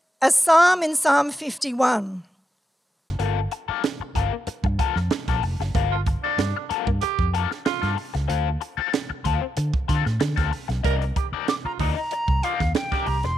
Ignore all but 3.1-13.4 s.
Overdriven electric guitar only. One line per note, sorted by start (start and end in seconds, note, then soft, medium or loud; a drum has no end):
3.19 3.37 A#3 medium
3.19 3.38 F4 medium
3.19 3.38 A4 loud
3.52 muted overdriven electric guitar stroke soft
3.68 3.82 A#3 soft
3.68 3.82 F4 soft
3.68 3.81 A4 medium
3.84 muted overdriven electric guitar stroke soft
4.01 muted overdriven electric guitar stroke soft
4.16 4.34 A#3 medium
4.16 4.32 F4 medium
4.16 4.31 A4 medium
4.32 muted overdriven electric guitar stroke soft
4.47 muted overdriven electric guitar stroke soft
4.65 muted overdriven electric guitar stroke soft
4.79 4.97 A#3 medium
4.79 4.97 F4 medium
4.79 4.95 A4 loud
4.97 muted overdriven electric guitar stroke medium
5.12 muted overdriven electric guitar stroke soft
5.29 5.42 A#3 medium
5.29 5.42 F4 medium
5.29 5.43 A4 medium
5.43 muted overdriven electric guitar stroke soft
5.61 muted overdriven electric guitar stroke soft
5.75 5.93 A#3 medium
5.75 5.93 F4 medium
5.75 5.94 A4 medium
6.07 muted overdriven electric guitar stroke soft
6.24 6.37 A#3 medium
6.24 6.37 F4 medium
6.24 6.36 A4 medium
6.39 muted overdriven electric guitar stroke soft
6.57 muted overdriven electric guitar stroke medium
6.70 6.88 A#3 medium
6.70 6.87 F4 medium
6.70 6.86 A4 medium
6.87 muted overdriven electric guitar stroke medium
7.03 muted overdriven electric guitar stroke soft
7.34 7.48 A#3 medium
7.34 7.48 F4 medium
7.34 7.49 A4 medium
7.51 muted overdriven electric guitar stroke soft
7.66 muted overdriven electric guitar stroke soft
7.82 7.96 A#3 medium
7.82 7.96 F4 medium
7.82 7.96 A4 medium
7.97 muted overdriven electric guitar stroke soft
8.14 muted overdriven electric guitar stroke soft
8.28 8.47 C4 medium
8.28 8.47 F4 loud
8.28 8.47 A4 loud
8.61 muted overdriven electric guitar stroke soft
8.77 8.91 C4 medium
8.77 8.91 F4 medium
8.77 8.90 A4 medium
8.93 muted overdriven electric guitar stroke soft
9.10 muted overdriven electric guitar stroke medium
9.25 9.43 C4 medium
9.25 9.41 F4 medium
9.25 9.40 A4 loud
9.41 muted overdriven electric guitar stroke soft
9.57 muted overdriven electric guitar stroke medium
9.88 10.03 C4 medium
9.88 10.03 F4 medium
9.88 10.03 A4 medium
10.05 muted overdriven electric guitar stroke medium
10.20 muted overdriven electric guitar stroke soft
10.36 10.50 C4 medium
10.36 10.51 F4 medium
10.36 10.51 A4 medium
10.51 muted overdriven electric guitar stroke soft
10.68 muted overdriven electric guitar stroke soft
10.83 11.02 D#4 medium
10.83 11.02 A#4 medium
10.83 11.02 D5 medium
11.16 muted overdriven electric guitar stroke soft
11.33 11.46 D#4 soft
11.33 11.46 A#4 soft
11.33 11.46 D5 medium
11.49 muted overdriven electric guitar stroke soft
11.66 muted overdriven electric guitar stroke soft
11.80 11.98 D#4 medium
11.80 11.97 A#4 medium
11.80 11.96 D5 loud
11.97 muted overdriven electric guitar stroke soft
12.12 muted overdriven electric guitar stroke soft
12.44 12.58 D#4 medium
12.44 12.58 A#4 medium
12.44 12.59 D5 medium
12.61 muted overdriven electric guitar stroke soft
12.76 muted overdriven electric guitar stroke soft
12.92 13.06 D#4 medium
12.92 13.07 A#4 medium
12.92 13.07 D5 medium
13.07 muted overdriven electric guitar stroke soft
13.24 muted overdriven electric guitar stroke soft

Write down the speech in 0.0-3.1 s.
a psalm in Psalm 51.